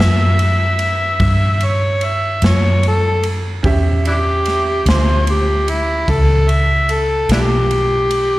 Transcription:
Already playing: C#4 G4 B4 E5
0.00 F#2, snare
0.39 ride
0.79 ride
1.20 G2, kick, ride
1.61 ride
1.65 C#5
2.01 E5, ride
2.42 F#2, snare, ride
2.46 C#5
2.83 ride
2.88 A4
3.23 ride
3.63 E2 C#4 G4 E5, kick, ride
4.05 D4 E4 G4, ride
4.45 snare, ride
4.86 D2 C5, snare, ride
5.27 G4, ride
5.68 E4, ride
6.08 C#2 A4, kick, ride
6.49 E5, ride
6.89 A4, ride
7.29 B1 D4 E4 G4, snare, ride
7.71 ride
8.11 ride

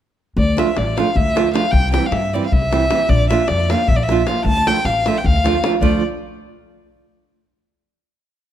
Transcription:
0.36 D2 D5, davul low
0.57 F3 A3 D4 F4 E5, davul high
0.77 A1 D5, davul high
0.97 F3 A3 D4 F4 F5, davul high
1.07 davul high
1.16 D2 E5, davul low
1.27 davul high
1.35 F3 A3 D4 F4, davul high
1.53 F3 A3 D4 F4 F5, davul high
1.65 davul high
1.71 C2 G5, davul low
1.92 E3 G3 C4 E4 G5, davul high
2.06 F5
2.11 G2 E5, davul high
2.22 davul high
2.33 E3 G3 C4 E4 D5
2.43 F5, davul high
2.52 C2 E5, davul low
2.62 davul high
2.71 E3 G3 C4 E4, davul high
2.90 E3 G3 C4 E4, davul high
2.99 davul high
3.09 A#1 D5, davul low
3.29 F3 A#3 D4 F4 E5, davul high
3.48 F2 D5, davul high
3.59 davul high
3.70 F3 A#3 D4 F4 F5, davul high
3.80 davul high
3.88 A#1 E5, davul low
3.96 D5, davul high
4.03 E5
4.09 F3 A#3 D4 F4, davul high
4.26 F3 A#3 D4 F4 F5, davul high
4.36 davul high
4.45 D2 A5, davul low
4.57 davul high
4.67 F3 A3 D4 F4 G5, davul high
4.85 A1 F5, davul high
4.96 davul high
5.06 F3 A3 D4 F4 E5, davul high
5.16 G5, davul high
5.24 D2 F5, davul low
5.36 davul high
5.44 F3 A3 D4 F4, davul high
5.55 davul high
5.64 F3 A3 D4 F4, davul high
5.73 davul high
5.81 D2 F3 A3 D4 F4 D5, davul low

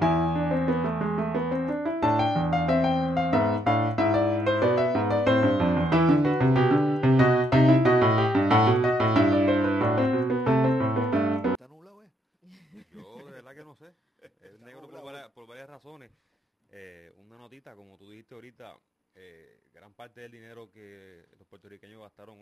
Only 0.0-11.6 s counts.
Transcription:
0.01 E2 E4 G#5
0.35 D4
0.51 C4
0.68 B3
0.84 A3
1.01 G#3
1.18 A3
1.35 B3
1.51 C4
1.68 D4
1.85 E4
2.02 A2 D4 A5
2.19 G5
2.35 E2
2.53 F5
2.68 C4 E5
2.84 G5
3.17 F5
3.33 G#2 B3 E5
3.66 A2 D4 F5
3.98 G#2 E4 E5
4.14 D5
4.46 C5
4.62 B2 B3 D5
4.78 E5
4.95 G#2
5.10 D5
5.27 A2 C4 C5
5.43 G2
5.60 F2 D4
5.76 E2
5.92 E3 E4 E5
6.09 D3
6.25 F#4 B4
6.40 C3
6.56 B2 G4
6.71 D3
7.03 C3
7.19 B2 F#4 D#5
7.52 C3 D#4 E5
7.69 E4
7.85 B2 F#4 D#5
8.01 A2
8.18 G4
8.35 G2
8.50 A2 A4 F#5
8.66 B2
8.84 F#4 D#5
9.00 A2
9.16 G2 E4 E5
9.32 D5
9.48 C5
9.64 B4
9.81 A2 D4 F#4
9.98 C4
10.13 B2
10.30 B3
10.46 C3 A3 A4
10.64 C4
10.80 A2
10.96 B3
11.12 G2 A3
11.44 F#2 B3

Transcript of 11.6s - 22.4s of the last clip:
está nublado, eh. Yo de verdad que no sé. Es negro por varias, razones. Eh, una notita, como tú dijiste ahorita, eh, gran parte del dinero que los puertorriqueños gastaron